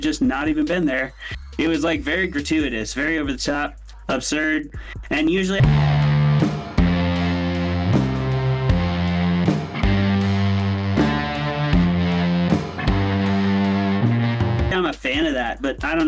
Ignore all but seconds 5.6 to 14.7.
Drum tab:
CC |x-x-x-x-x-x-x-x-|x-x-x-x-x-x-x-x-|x-x-x-x-x-x-----|
SD |----o-------oo--|----o-------o---|----o-------o---|
T2 |----------------|----------------|--------------o-|
FT |----------------|----------------|---------------o|
BD |o-----o---------|o-----o---------|o-----o---------|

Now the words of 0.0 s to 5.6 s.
just not even been there. It was like very gratuitous, very over the top, absurd. And usually